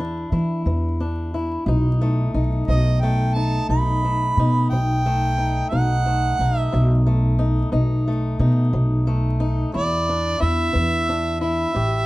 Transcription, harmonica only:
2.69 3.02 D#5 medium
3.01 3.36 G5 medium
3.35 3.68 A5 medium
3.69 4.66 B5 medium
4.70 5.67 G5 medium
5.69 6.58 F#5 medium
6.58 7.01 E5 medium
9.75 10.42 D5 loud
10.40 11.40 E5 loud
11.41 12.06 E5 medium

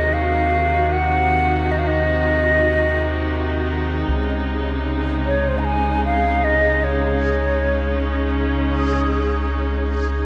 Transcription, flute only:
0.00 0.15 D#5 medium
0.13 0.94 F5 loud
0.92 1.73 F#5 loud
1.72 1.80 D#5 medium
1.79 1.89 F5 medium
1.87 3.69 D#5 medium
5.26 5.50 C#5 medium
5.48 5.60 C5 medium
5.59 5.66 A#5 medium
5.65 6.04 G#5 medium
6.05 6.46 F5 loud
6.44 6.85 D#5 medium
6.84 8.42 C#5 medium

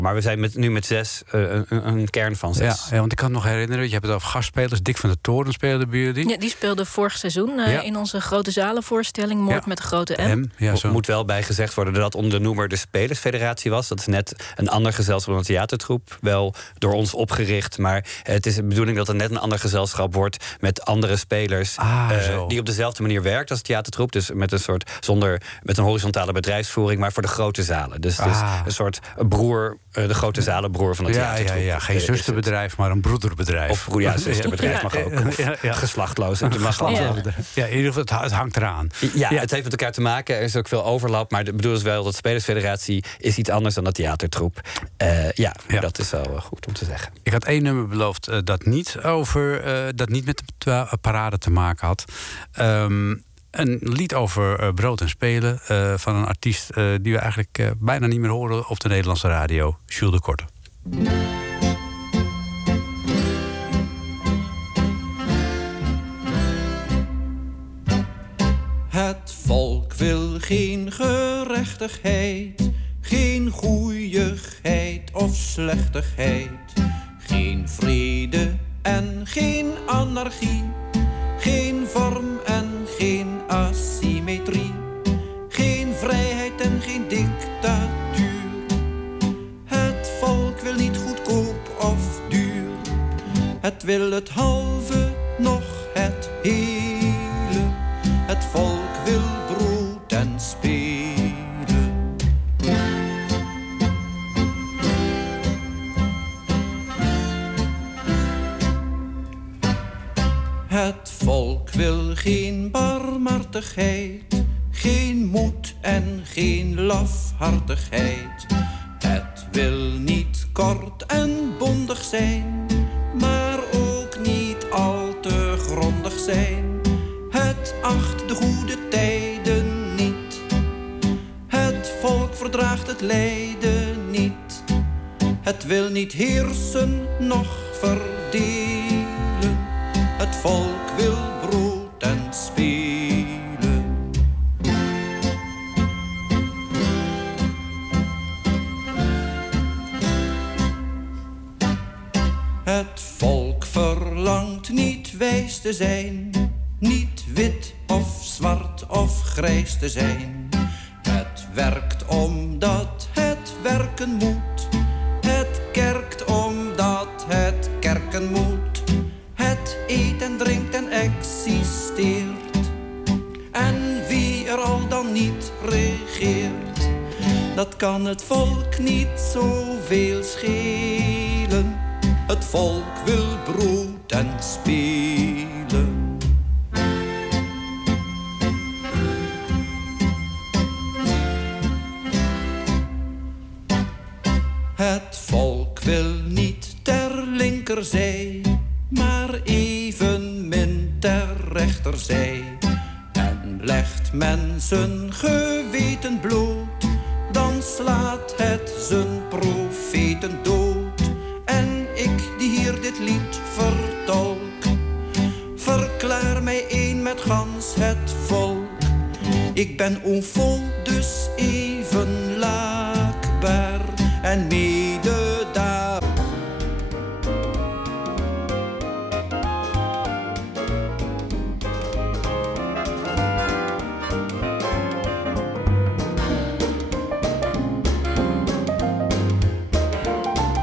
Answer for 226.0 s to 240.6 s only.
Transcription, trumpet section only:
232.74 232.82 F4 medium
232.74 232.82 G#4 medium
232.74 232.82 C5 medium
232.74 232.82 D5 medium
233.36 233.77 F4 medium
233.36 233.77 G4 medium
233.36 233.77 B4 medium
233.36 233.77 F5 medium
233.99 234.07 D#4 medium
233.99 234.07 A#4 medium
233.99 234.07 C5 medium
233.99 234.07 D5 medium
234.61 235.02 F4 medium
234.61 235.02 G4 medium
234.61 235.02 A4 medium
234.61 235.02 C6 medium
236.18 236.26 D#4 medium
236.18 236.26 A#4 medium
236.18 236.26 C5 medium
236.18 236.26 D5 medium

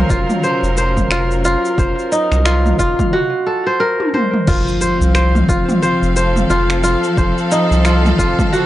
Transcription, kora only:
0.00 0.43 C5 medium
0.10 1.11 F4 medium
0.43 0.77 C5 medium
0.78 1.78 C5 medium
1.11 1.44 F4 medium
1.45 2.45 F4 medium
1.79 2.97 C5 medium
2.12 3.74 D#4 medium
2.46 2.79 F4 medium
2.79 3.19 F4 loud
3.13 4.53 F#4 loud
3.47 3.86 A4 medium
3.67 4.13 C5 medium
3.80 5.07 A#4 medium
4.14 4.81 C5 medium
4.47 5.48 F4 medium
4.81 5.14 C5 medium
5.15 5.82 C5 medium
5.49 6.50 F4 medium
5.82 6.16 C5 medium
6.16 7.17 C5 medium
6.50 6.83 F4 medium
6.84 7.85 F4 loud
7.17 8.36 C5 medium
7.52 8.65 D#4 medium
7.85 8.18 F4 medium
8.19 8.59 F4 loud
8.53 8.65 F#4 medium

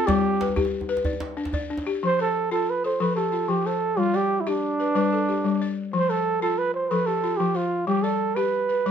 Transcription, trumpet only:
0.07 0.56 G4 medium
2.05 2.19 C5 medium
2.21 2.50 A4 medium
2.52 2.71 A4 medium
2.70 2.85 B4 medium
2.85 3.00 C5 medium
3.01 3.15 B4 medium
3.16 3.51 A4 medium
3.49 3.68 G4 medium
3.66 4.00 A4 medium
3.99 4.17 F4 medium
4.16 4.42 G4 medium
4.40 4.50 E4 medium
4.48 5.78 D4 medium
5.94 6.11 C5 medium
6.10 6.41 A4 medium
6.42 6.60 A4 medium
6.58 6.74 B4 medium
6.75 6.91 C5 medium
6.89 7.07 B4 medium
7.06 7.38 A4 medium
7.37 7.57 G4 medium
7.56 7.87 F4 medium
7.87 8.04 G4 medium
8.03 8.37 A4 medium
8.35 8.91 B4 medium

